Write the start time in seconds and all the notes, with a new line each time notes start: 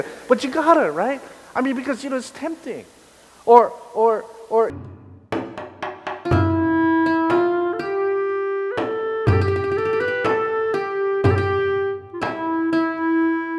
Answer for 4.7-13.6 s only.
4.84 darbuka ka
5.32 darbuka tek, frame drum
5.58 darbuka ka
5.83 darbuka tek
6.07 darbuka ka
6.25 F4
6.31 E4, frame drum, darbuka dum
6.81 darbuka ka
7.06 E4
7.30 F4, darbuka tek, frame drum
7.73 A4
7.79 G4, darbuka ka
8.04 darbuka ka
8.29 darbuka ka
8.71 B4
8.78 A4, darbuka tek, frame drum
9.26 G4, frame drum, darbuka dum
9.33 A4
9.41 G4
9.48 G4
9.56 G4
9.64 G4
9.71 G4
9.77 G4 A4
9.85 G4
9.93 G4
10.00 G4 B4
10.08 G4
10.25 A4, darbuka tek, frame drum
10.74 G4, darbuka ka
11.23 G4, frame drum, darbuka dum
11.30 A4
11.35 G4
12.13 F4
12.21 E4, darbuka tek, frame drum
12.71 E4, darbuka ka
12.98 darbuka ka
13.22 darbuka ka